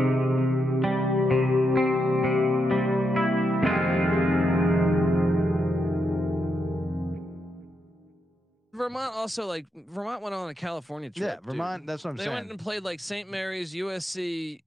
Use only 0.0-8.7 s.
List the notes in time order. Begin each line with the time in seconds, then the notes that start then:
Already playing: C3 E3 C4 G4
0.84 G3
1.31 C3
1.77 A#3 C4
2.24 C3
2.71 G3
3.16 E4
3.61 F2 C3 D#3 F3 D#4 G#4
3.65 G#3 C4 F4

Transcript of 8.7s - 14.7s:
Vermont also like Vermont went on a California trip. Yeah, dude. Vermont. That's what I'm They saying. They went and played like St. Mary's, USC,